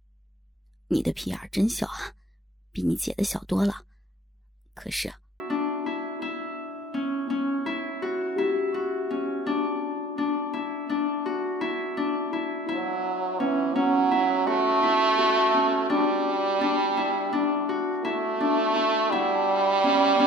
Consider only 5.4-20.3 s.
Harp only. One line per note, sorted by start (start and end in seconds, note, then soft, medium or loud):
5.40 5.86 E4 medium
5.40 7.22 F#4 medium
5.50 7.00 D4 medium
5.86 6.21 E4 medium
6.22 7.66 E4 medium
6.94 7.30 C#4 medium
7.30 9.10 C#4 medium
7.66 8.38 E4 medium
8.02 8.74 F#4 medium
8.38 10.53 E4 medium
8.74 11.18 F#4 medium
9.11 9.52 C#4 medium
9.46 10.18 D4 medium
10.18 10.89 D4 medium
10.53 11.61 E4 medium
10.89 11.97 D4 medium
11.26 13.69 F#4 medium
11.61 12.32 E4 medium
11.97 13.46 D4 medium
12.33 12.68 E4 medium
12.69 14.11 E4 medium
13.40 13.75 C#4 medium
13.76 15.54 C#4 medium
14.11 14.83 E4 medium
14.47 15.18 F#4 medium
14.83 16.97 E4 medium
15.19 17.62 F#4 medium
15.54 15.96 C#4 medium
15.90 16.61 D4 medium
16.61 17.32 D4 medium
16.97 18.04 E4 medium
17.33 18.40 D4 medium
17.69 20.13 F#4 medium
18.05 18.76 E4 medium
18.40 19.90 D4 medium
18.76 19.12 E4 medium
19.12 20.27 E4 medium
19.84 20.19 C#4 medium
20.20 20.27 C#4 medium